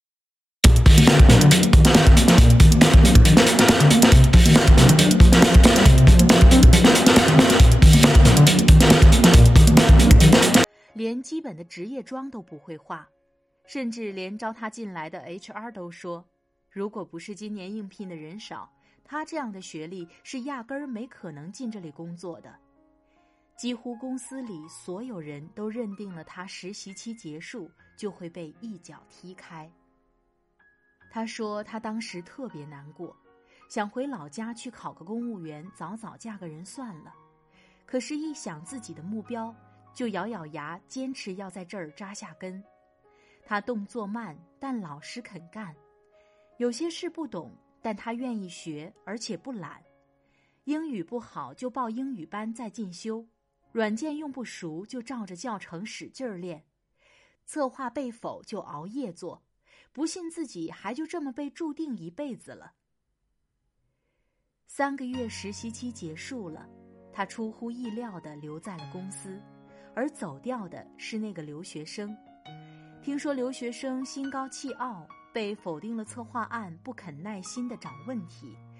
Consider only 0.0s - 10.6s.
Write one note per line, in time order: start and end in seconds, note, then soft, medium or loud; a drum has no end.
0.64 0.76 A#2 medium
0.64 kick medium
0.64 closed hi-hat medium
0.64 closed hi-hat soft
0.76 closed hi-hat soft
0.86 0.97 D#3 medium
0.86 kick medium
0.86 open hi-hat medium
0.97 1.28 D3 medium
0.97 closed hi-hat medium
0.97 high conga medium
1.07 snare loud
1.07 closed hi-hat medium
1.07 closed hi-hat soft
1.19 kick medium
1.19 closed hi-hat soft
1.29 1.35 A#2 medium
1.29 snare soft
1.29 closed hi-hat medium
1.29 low conga medium
1.41 1.49 D3 medium
1.41 closed hi-hat medium
1.51 closed hi-hat soft
1.51 closed hi-hat medium
1.51 low conga medium
1.63 closed hi-hat soft
1.63 high conga medium
1.73 2.15 D#3 medium
1.73 kick medium
1.73 closed hi-hat medium
1.85 snare soft
1.85 closed hi-hat medium
1.95 snare loud
1.95 closed hi-hat soft
1.95 closed hi-hat medium
2.07 kick medium
2.07 closed hi-hat soft
2.16 closed hi-hat medium
2.16 high conga medium
2.28 2.38 F3 medium
2.28 snare soft
2.28 closed hi-hat medium
2.38 2.59 A#2 medium
2.38 kick medium
2.38 closed hi-hat soft
2.38 closed hi-hat medium
2.50 closed hi-hat soft
2.60 3.02 D#3 medium
2.60 kick medium
2.60 closed hi-hat medium
2.71 closed hi-hat medium
2.71 high conga medium
2.81 snare medium
2.81 closed hi-hat medium
2.81 closed hi-hat soft
2.94 kick medium
2.94 closed hi-hat soft
3.03 3.13 A#3 medium
3.03 closed hi-hat medium
3.03 low conga medium
3.15 3.20 A2 medium
3.15 kick medium
3.15 closed hi-hat medium
3.25 3.31 D#3 medium
3.25 closed hi-hat soft
3.25 closed hi-hat medium
3.25 low conga medium
3.37 snare soft
3.37 closed hi-hat soft
3.37 high conga medium
3.46 closed hi-hat medium
3.59 snare soft
3.59 closed hi-hat medium
3.68 snare medium
3.68 closed hi-hat medium
3.80 3.89 D3 medium
3.80 closed hi-hat soft
3.90 4.00 A#3 medium
3.90 closed hi-hat medium
3.90 high conga medium
4.02 snare soft
4.02 closed hi-hat medium
4.12 4.23 C3 medium
4.12 kick medium
4.12 closed hi-hat soft
4.12 closed hi-hat medium
4.24 closed hi-hat soft
4.33 4.44 F3 medium
4.33 kick medium
4.33 open hi-hat medium
4.46 4.76 D#3 medium
4.46 closed hi-hat medium
4.46 high conga medium
4.56 snare loud
4.56 closed hi-hat soft
4.56 closed hi-hat medium
4.68 kick medium
4.68 closed hi-hat soft
4.77 4.83 C3 medium
4.77 snare soft
4.77 closed hi-hat medium
4.77 low conga medium
4.89 4.97 D#3 medium
4.89 closed hi-hat medium
4.99 closed hi-hat medium
4.99 closed hi-hat soft
4.99 low conga medium
5.11 closed hi-hat soft
5.11 high conga medium
5.20 5.63 F3 medium
5.20 kick medium
5.20 closed hi-hat medium
5.32 snare soft
5.32 closed hi-hat medium
5.42 snare loud
5.42 closed hi-hat soft
5.42 closed hi-hat medium
5.54 kick medium
5.54 closed hi-hat soft
5.63 snare loud
5.63 closed hi-hat medium
5.63 high conga medium
5.76 5.86 G3 medium
5.76 snare soft
5.76 closed hi-hat medium
5.85 6.07 C3 medium
5.85 kick loud
5.85 closed hi-hat soft
5.85 closed hi-hat medium
5.98 closed hi-hat soft
6.07 6.50 F3 medium
6.07 kick medium
6.07 closed hi-hat medium
6.19 closed hi-hat medium
6.19 high conga medium
6.29 snare loud
6.29 closed hi-hat soft
6.29 closed hi-hat medium
6.41 kick medium
6.41 closed hi-hat soft
6.51 6.61 C4 medium
6.51 closed hi-hat medium
6.51 low conga medium
6.63 6.68 A#2 medium
6.63 kick medium
6.63 closed hi-hat medium
6.73 6.79 F3 medium
6.73 closed hi-hat soft
6.73 closed hi-hat medium
6.73 low conga medium
6.84 snare medium
6.84 closed hi-hat soft
6.84 high conga medium
6.95 closed hi-hat medium
7.06 snare soft
7.06 closed hi-hat medium
7.16 snare loud
7.16 closed hi-hat soft
7.16 closed hi-hat medium
7.28 7.37 D#3 medium
7.28 closed hi-hat soft
7.38 7.48 C4 medium
7.38 snare medium
7.38 closed hi-hat medium
7.38 high conga medium
7.50 snare soft
7.50 closed hi-hat medium
7.60 7.71 A#2 medium
7.60 kick medium
7.60 closed hi-hat soft
7.60 closed hi-hat medium
7.72 closed hi-hat soft
7.81 7.92 D#3 medium
7.81 kick medium
7.81 open hi-hat medium
7.93 8.24 D3 medium
7.93 closed hi-hat medium
7.93 high conga medium
8.03 snare loud
8.03 closed hi-hat medium
8.03 closed hi-hat soft
8.15 kick medium
8.15 closed hi-hat soft
8.25 8.31 A#2 medium
8.25 snare soft
8.25 closed hi-hat medium
8.25 low conga medium
8.37 8.45 D3 medium
8.37 closed hi-hat medium
8.46 closed hi-hat soft
8.46 closed hi-hat medium
8.46 low conga medium
8.58 closed hi-hat soft
8.58 high conga medium
8.68 9.11 D#3 medium
8.68 kick medium
8.68 closed hi-hat medium
8.80 snare soft
8.80 closed hi-hat medium
8.90 snare loud
8.90 closed hi-hat soft
8.90 closed hi-hat medium
9.02 kick medium
9.02 closed hi-hat soft
9.12 closed hi-hat medium
9.12 high conga medium
9.24 9.33 F3 medium
9.24 snare soft
9.24 closed hi-hat medium
9.34 9.54 A#2 medium
9.34 kick medium
9.34 closed hi-hat soft
9.34 closed hi-hat medium
9.46 closed hi-hat soft
9.56 9.98 D#3 medium
9.56 kick medium
9.56 closed hi-hat medium
9.67 closed hi-hat medium
9.67 high conga medium
9.77 snare loud
9.77 closed hi-hat soft
9.77 closed hi-hat medium
9.89 kick medium
9.89 closed hi-hat soft
9.99 10.08 A#3 medium
9.99 closed hi-hat medium
9.99 low conga medium
10.11 10.16 A2 medium
10.11 kick medium
10.11 closed hi-hat medium
10.20 10.26 D#3 medium
10.20 closed hi-hat soft
10.20 closed hi-hat medium
10.20 low conga medium
10.32 snare soft
10.32 closed hi-hat soft
10.32 high conga medium
10.42 closed hi-hat medium
10.54 snare soft
10.54 closed hi-hat medium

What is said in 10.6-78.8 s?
连基本的职业装都不会化，甚至连招他进来的 HR 都说，如果不是今年应聘的人少，他这样的学历是压根儿没可能进这里工作的。几乎公司里所有人都认定了他实习期结束就会被一脚踢开。他说他当时特别难过，想回老家去考个公务员，早早嫁个人算了。可是，一想自己的目标，就咬咬牙坚持要在这儿扎下根。他动作慢，但老实肯干。有些事不懂，但他愿意学，而且不懒。英语不好就报英语班再进修。软件用不熟就照着教程使劲儿练，策划被否就熬夜做，不信自己还就这么被注定一辈子了。三个月实习期结束了，他出乎意料的留在了公司，而走掉的是那个留学生。听说留学生心高气傲，被否定了策划案，不肯耐心的找问题，